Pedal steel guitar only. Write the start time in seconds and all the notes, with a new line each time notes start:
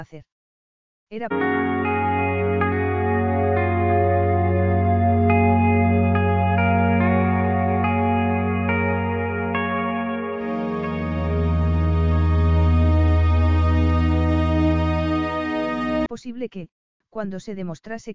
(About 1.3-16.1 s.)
Already playing: A#4
1.41 F#4
1.85 G#4
2.61 G#4
2.72 F#4
3.57 F4
5.30 G#4
6.15 G#4
6.58 A#4
7.00 F#4
7.84 G#4
8.69 A#4
9.55 C#5